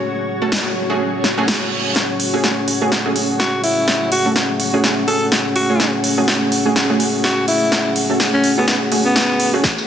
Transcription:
0.00 1.92 A3 medium
0.00 1.92 C#4 medium
0.00 9.86 F#4 medium
0.00 1.92 G#4 medium
0.00 1.95 C#5 medium
0.00 9.86 C#5 medium
0.41 0.62 A3 medium
0.41 0.62 C#4 medium
0.41 0.62 F#4 medium
0.41 0.62 A4 medium
0.52 snare loud
0.90 1.21 A3 medium
0.90 1.21 C#4 medium
0.90 1.21 F#4 medium
0.90 1.21 G#4 medium
1.00 reverse cymbal medium
1.24 snare soft
1.37 1.49 A3 medium
1.37 1.49 C#4 medium
1.37 1.49 F#4 medium
1.37 1.49 G#4 loud
1.48 snare loud
1.96 9.86 A3 medium
1.96 9.86 C#4 medium
1.96 9.86 G#4 medium
1.96 9.86 F#5 medium
1.96 snare soft
2.20 open hi-hat loud
2.33 2.54 A3 medium
2.33 2.54 C#4 medium
2.33 2.54 F#4 medium
2.33 2.54 G#4 loud
2.44 snare soft
2.68 open hi-hat loud
2.81 2.93 A3 medium
2.81 2.93 C#4 medium
2.81 2.93 F#4 medium
2.81 2.93 G#4 medium
2.92 snare soft
3.05 3.17 A3 medium
3.05 3.17 C#4 medium
3.05 3.17 F#4 medium
3.05 3.17 G#4 medium
3.16 open hi-hat loud
3.40 3.59 F#4 medium
3.40 snare soft
3.64 4.10 E4 medium
3.64 open hi-hat loud
3.88 snare medium
4.12 4.31 F#4 medium
4.12 open hi-hat loud
4.25 4.46 A3 medium
4.25 4.46 C#4 medium
4.25 4.46 F#4 medium
4.25 4.46 A4 medium
4.36 snare medium
4.60 open hi-hat loud
4.73 5.05 A3 medium
4.73 5.05 C#4 medium
4.73 5.05 F#4 medium
4.73 5.05 G#4 loud
4.84 snare medium
5.08 5.22 A3 medium
5.08 5.22 C#4 medium
5.08 5.22 F#4 medium
5.08 5.22 G#4 medium
5.08 5.27 A4 medium
5.08 open hi-hat loud
5.32 snare medium
5.56 5.94 F#4 medium
5.56 open hi-hat loud
5.70 5.81 A3 medium
5.70 5.81 C#4 medium
5.70 5.81 F#4 medium
5.70 5.81 G#4 loud
5.80 snare medium
6.04 open hi-hat loud
6.18 6.38 A3 medium
6.18 6.38 C#4 medium
6.18 6.38 F#4 medium
6.18 6.38 G#4 loud
6.28 snare medium
6.52 open hi-hat loud
6.66 6.77 A3 medium
6.66 6.77 C#4 medium
6.66 6.77 F#4 medium
6.66 6.77 G#4 loud
6.76 snare medium
6.90 7.01 A3 medium
6.90 7.01 C#4 medium
6.90 7.01 F#4 medium
6.90 7.01 G#4 medium
7.00 open hi-hat loud
7.24 7.44 F#4 medium
7.24 snare medium
7.48 7.94 E4 medium
7.48 open hi-hat loud
7.72 snare medium
7.96 open hi-hat loud
8.10 8.30 A3 medium
8.10 8.30 C#4 medium
8.10 8.30 F#4 medium
8.10 8.30 A4 medium
8.20 snare medium
8.34 8.52 C#4 medium
8.44 open hi-hat loud
8.58 8.89 A3 medium
8.58 8.64 B3 medium
8.58 8.89 C#4 medium
8.58 8.89 F#4 medium
8.58 8.89 G#4 loud
8.68 8.77 B3 medium
8.68 snare medium
8.92 9.06 A3 medium
8.92 9.06 C#4 medium
8.92 9.06 F#4 medium
8.92 9.06 G#4 medium
8.92 open hi-hat loud
9.06 9.54 B3 medium
9.16 snare medium
9.40 open hi-hat loud
9.53 9.64 A3 medium
9.53 9.64 C#4 medium
9.53 9.64 F#4 medium
9.53 9.64 G#4 loud
9.64 kick loud
9.64 snare medium
9.64 closed hi-hat medium
9.64 tambourine medium
9.78 tambourine soft

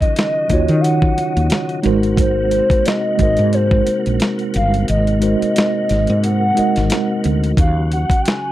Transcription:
0.00 1.80 C#3 medium
0.00 1.80 F#3 medium
0.00 1.80 D#4 medium
0.00 0.82 D#5 loud
0.00 muted fretless electric bass stroke soft
0.00 kick loud
0.00 closed hi-hat soft
0.16 snare loud
0.16 closed hi-hat medium
0.49 0.66 D#2 medium
0.49 0.74 D#3 medium
0.49 0.74 D#4 medium
0.49 0.75 F4 medium
0.49 0.75 F#4 medium
0.49 kick medium
0.49 closed hi-hat medium
0.53 0.76 C#5 medium
0.68 1.11 D#3 loud
0.68 closed hi-hat medium
0.81 1.83 F#5 loud
0.81 closed hi-hat medium
1.02 kick medium
1.18 muted fretless electric bass stroke medium
1.18 closed hi-hat medium
1.37 1.49 D#2 medium
1.37 closed hi-hat soft
1.50 snare loud
1.50 closed hi-hat medium
1.69 closed hi-hat soft
1.82 2.59 G#1 loud
1.82 7.52 C3 medium
1.82 3.12 G#3 medium
1.82 7.52 A#3 medium
1.82 3.12 D#4 medium
1.82 7.52 F#4 medium
1.82 3.13 F#4 medium
1.82 3.13 A#4 medium
1.82 closed hi-hat medium
1.87 3.14 C5 loud
2.03 closed hi-hat medium
2.17 2.88 C5 loud
2.17 kick loud
2.17 closed hi-hat medium
2.51 closed hi-hat medium
2.70 muted fretless electric bass stroke soft
2.70 kick loud
2.70 closed hi-hat soft
2.86 3.19 D#5 loud
2.86 snare loud
2.86 closed hi-hat medium
3.17 3.36 G#1 medium
3.17 4.13 G#3 medium
3.17 4.14 D#4 medium
3.17 4.14 F#4 medium
3.17 3.55 D#5 loud
3.17 kick medium
3.17 closed hi-hat medium
3.21 4.15 A#4 medium
3.21 4.16 C5 medium
3.37 3.80 G#2 medium
3.37 closed hi-hat soft
3.53 4.21 C5 loud
3.53 closed hi-hat medium
3.71 kick loud
3.87 muted fretless electric bass stroke soft
3.87 closed hi-hat medium
4.06 4.19 A#1 medium
4.06 closed hi-hat soft
4.20 snare loud
4.20 closed hi-hat medium
4.39 closed hi-hat soft
4.54 4.84 G1 medium
4.54 4.86 F5 medium
4.54 closed hi-hat medium
4.74 closed hi-hat medium
4.88 5.34 G#1 medium
4.88 6.19 D#5 loud
4.88 closed hi-hat medium
5.07 closed hi-hat soft
5.19 5.45 G#3 medium
5.19 5.45 D#4 medium
5.19 5.46 F#4 medium
5.19 5.47 A#4 medium
5.19 closed hi-hat medium
5.24 5.47 C5 medium
5.42 muted fretless electric bass stroke soft
5.42 closed hi-hat soft
5.56 snare loud
5.56 closed hi-hat medium
5.89 6.06 G#1 medium
5.89 snare soft
5.89 closed hi-hat medium
6.07 6.51 G#2 medium
6.07 closed hi-hat soft
6.24 7.20 F#5 loud
6.24 closed hi-hat medium
6.54 6.80 G#3 medium
6.54 6.80 D#4 medium
6.54 6.81 F#4 medium
6.54 6.82 A#4 medium
6.54 closed hi-hat medium
6.59 6.82 D#5 medium
6.59 muted fretless electric bass stroke soft
6.76 6.89 G#1 medium
6.76 snare soft
6.76 closed hi-hat medium
6.90 snare loud
6.90 closed hi-hat medium
7.24 7.54 D2 medium
7.24 closed hi-hat medium
7.44 closed hi-hat medium
7.57 8.03 D#2 medium
7.57 8.52 C#3 medium
7.57 8.52 F#3 medium
7.57 8.52 F#4 medium
7.57 7.90 F5 loud
7.57 kick loud
7.57 closed hi-hat medium
7.92 8.22 F#5 loud
7.92 closed hi-hat medium
8.10 muted fretless electric bass stroke soft
8.10 kick loud
8.10 closed hi-hat soft
8.21 8.29 G5 medium
8.26 8.52 G#5 loud
8.26 snare loud
8.26 closed hi-hat medium

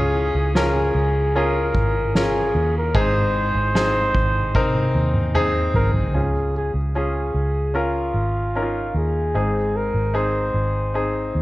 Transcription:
0.00 0.31 C#2 loud
0.00 0.92 C#3 medium
0.00 0.52 C#4 medium
0.00 0.52 F4 medium
0.00 0.52 G#4 medium
0.00 0.52 G#4 loud
0.14 ride medium
0.35 0.91 C#2 medium
0.54 1.31 C#4 medium
0.54 1.31 F4 medium
0.54 1.37 G#4 medium
0.54 1.32 A#4 medium
0.54 snare loud
0.54 ride medium
0.95 1.71 C#2 medium
0.95 ride medium
1.35 2.11 C#4 medium
1.35 2.11 F4 medium
1.35 2.12 G#4 medium
1.35 2.18 A#4 medium
1.35 ride medium
1.74 2.51 G#1 medium
1.74 kick medium
1.74 ride medium
2.14 2.91 C#4 medium
2.14 2.92 F4 medium
2.14 2.76 G#4 medium
2.14 2.92 A#4 medium
2.14 snare loud
2.14 ride medium
2.55 2.92 D#2 medium
2.55 ride soft
2.75 3.00 A#4 medium
2.75 ride soft
2.94 3.51 G#1 loud
2.94 4.11 G#2 medium
2.94 3.71 C4 medium
2.94 3.71 D#4 medium
2.94 3.71 G#4 medium
2.94 kick loud
2.99 5.37 C5 loud
3.34 ride medium
3.55 4.11 G#1 medium
3.74 4.51 C4 medium
3.74 4.51 D#4 medium
3.74 4.51 G#4 medium
3.74 snare loud
3.74 ride medium
4.14 4.91 G#1 medium
4.14 kick medium
4.14 ride medium
4.35 ride soft
4.55 5.31 C4 medium
4.55 5.31 D#4 medium
4.55 5.31 A#4 medium
4.55 kick medium
4.55 high tom medium
4.75 high tom medium
4.95 5.71 D#2 medium
5.14 mid tom medium
5.34 6.11 C4 medium
5.34 6.11 D#4 medium
5.34 6.11 G#4 medium
5.34 mid tom medium
5.74 6.12 G#1 medium
5.74 5.92 A#4 medium
5.74 floor tom loud
5.94 floor tom medium
6.14 6.71 C#2 medium
6.14 7.31 C#3 soft
6.14 6.91 C#4 soft
6.14 6.91 F4 soft
6.14 6.91 G#4 medium
6.14 6.53 G#4 medium
6.57 6.73 G#4 medium
6.74 7.31 C#2 medium
6.95 7.71 C#4 medium
6.95 7.72 F4 soft
6.95 7.72 G#4 medium
6.95 7.78 G#4 medium
7.34 8.11 C#2 medium
7.74 8.51 C#4 medium
7.74 8.51 F4 medium
7.74 8.96 F4 medium
7.74 8.51 A#4 medium
8.14 8.91 G#1 medium
8.55 9.31 C#4 medium
8.55 8.62 D#4 soft
8.55 9.32 A#4 medium
8.63 9.35 F4 soft
8.95 9.32 D#2 medium
8.95 9.78 G#4 medium
9.34 9.91 G#1 medium
9.34 10.51 G#2 soft
9.34 10.11 C4 medium
9.34 10.11 D#4 soft
9.34 10.11 G#4 medium
9.77 10.18 A#4 medium
9.94 10.51 G#1 medium
10.14 10.91 C4 medium
10.14 10.91 D#4 medium
10.14 10.91 G#4 medium
10.14 10.96 C5 medium
10.54 11.31 G#1 medium
10.94 11.41 C4 medium
10.94 11.41 D#4 medium
10.94 11.41 G#4 medium
11.35 11.41 D#2 medium

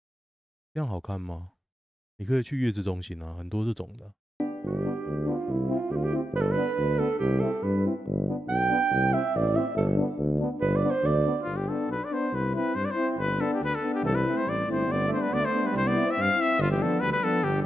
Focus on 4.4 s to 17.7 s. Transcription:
4.63 4.86 G1 medium
4.63 5.30 G4 medium
4.83 4.93 B3 medium
4.83 4.92 D4 medium
5.06 5.30 D2 medium
5.26 5.36 B3 soft
5.26 5.34 D4 medium
5.26 5.52 F4 medium
5.48 5.72 C2 medium
5.48 5.74 E4 medium
5.68 5.77 C4 medium
5.68 5.78 E4 medium
5.73 5.93 F4 medium
5.90 6.14 D2 medium
5.90 5.98 G4 medium
5.96 6.05 F4 medium
6.04 6.14 G4 medium
6.12 6.22 C4 medium
6.12 6.21 E4 medium
6.32 6.56 G1 loud
6.32 6.43 B4 medium
6.41 6.53 A4 medium
6.52 7.00 B4 loud
6.56 6.66 B3 medium
6.56 6.64 D4 medium
6.78 7.01 D2 medium
6.99 7.08 B3 medium
6.99 7.07 D4 medium
6.99 7.18 A4 medium
7.19 7.44 C2 loud
7.19 7.41 G4 medium
7.40 7.51 C4 medium
7.40 7.50 E4 medium
7.40 7.65 A4 medium
7.63 7.87 G2 medium
7.63 7.85 B4 medium
7.85 7.94 C4 soft
7.85 7.94 E4 soft
8.06 8.29 G1 loud
8.28 8.36 B3 medium
8.28 8.37 D4 medium
8.48 8.72 B1 medium
8.48 9.15 G5 medium
8.68 8.80 B3 medium
8.68 8.77 D4 medium
8.91 9.14 C2 medium
9.11 9.22 C4 medium
9.11 9.20 E4 medium
9.11 9.38 E5 medium
9.35 9.58 A1 medium
9.35 9.57 D5 medium
9.54 9.65 C4 medium
9.54 9.63 E4 medium
9.54 9.77 E5 medium
9.76 10.00 G1 loud
9.76 9.87 A4 medium
9.97 10.08 B3 medium
9.97 10.05 D4 medium
10.18 10.42 D2 medium
10.39 10.50 B3 medium
10.39 10.48 D4 medium
10.60 10.84 G1 loud
10.60 10.77 B4 medium
10.76 10.92 D5 medium
10.83 10.92 B3 medium
10.83 10.92 D4 medium
10.90 11.07 C5 medium
11.03 11.27 D2 loud
11.03 11.48 D5 medium
11.25 11.35 B3 medium
11.25 11.33 D4 medium
11.43 11.70 G1 medium
11.43 11.58 F4 medium
11.56 11.70 G4 medium
11.67 11.89 B3 soft
11.67 11.89 D4 medium
11.67 11.90 A4 medium
11.87 12.00 B1 medium
11.92 12.06 B4 medium
12.04 12.14 D5 medium
12.10 12.32 B3 medium
12.10 12.31 D4 soft
12.10 12.36 C5 medium
12.32 12.55 C2 medium
12.32 12.55 B4 medium
12.52 12.75 C4 medium
12.52 12.74 E4 medium
12.52 12.76 B4 medium
12.75 12.87 G2 medium
12.75 12.86 C5 medium
12.85 12.92 D5 medium
12.91 13.08 C5 medium
12.95 13.18 C4 medium
12.95 13.17 E4 medium
13.17 13.41 G1 medium
13.17 13.42 B4 medium
13.40 13.60 B3 medium
13.40 13.61 D4 medium
13.40 13.51 A4 medium
13.54 13.62 G4 medium
13.61 13.72 D2 medium
13.61 13.76 B4 medium
13.75 13.94 A4 medium
13.83 14.03 B3 medium
13.83 14.04 D4 soft
13.94 14.03 G4 medium
14.03 14.26 C2 loud
14.03 14.16 E3 medium
14.03 14.17 A4 medium
14.14 14.36 G3 medium
14.14 14.38 B4 medium
14.25 14.46 C4 medium
14.25 14.46 E4 medium
14.35 14.45 A3 medium
14.35 14.50 C5 medium
14.43 14.65 A1 medium
14.43 14.66 G3 medium
14.49 14.69 D5 medium
14.66 14.87 G1 medium
14.66 14.88 A3 medium
14.66 14.89 C4 soft
14.66 14.88 E4 soft
14.72 14.93 C5 medium
14.86 15.11 G1 medium
14.86 15.07 B3 medium
14.91 15.11 D5 medium
15.07 15.20 A3 medium
15.07 15.31 B3 soft
15.07 15.31 D4 medium
15.13 15.23 C5 medium
15.18 15.30 G3 medium
15.18 15.35 B4 medium
15.29 15.42 D2 medium
15.29 15.42 B3 medium
15.33 15.47 D5 medium
15.41 15.64 A3 medium
15.45 15.68 C5 medium
15.51 15.74 B3 medium
15.51 15.72 D4 soft
15.63 15.70 G3 medium
15.63 15.75 B4 medium
15.71 15.97 C2 medium
15.71 15.86 G3 medium
15.77 15.89 C5 medium
15.85 16.07 B3 medium
15.85 16.12 D5 medium
15.95 16.16 C4 medium
15.95 16.15 E4 medium
16.06 16.16 C4 medium
16.11 16.23 E5 medium
16.16 16.29 G2 medium
16.16 16.37 C4 medium
16.21 16.42 F5 medium
16.35 16.61 C4 medium
16.35 16.57 E4 medium
16.40 16.60 C4 medium
16.40 16.62 E5 medium
16.58 16.82 G1 loud
16.58 16.70 D3 medium
16.58 16.70 F4 medium
16.70 16.82 E3 medium
16.70 16.84 G4 medium
16.77 17.02 F3 medium
16.77 16.99 D4 medium
16.82 17.02 B3 medium
16.82 17.02 A4 medium
17.00 17.13 D2 medium
17.00 17.11 G3 medium
17.00 17.11 B4 medium
17.11 17.24 G3 medium
17.11 17.25 B4 medium
17.21 17.44 F3 medium
17.21 17.43 B3 medium
17.21 17.42 D4 medium
17.21 17.45 A4 medium
17.42 17.66 G1 medium
17.42 17.64 D3 medium
17.42 17.62 G4 medium
17.62 17.66 G4 medium

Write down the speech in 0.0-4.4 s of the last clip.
这样好看吗？你可以去月子中心啊，很多这种的，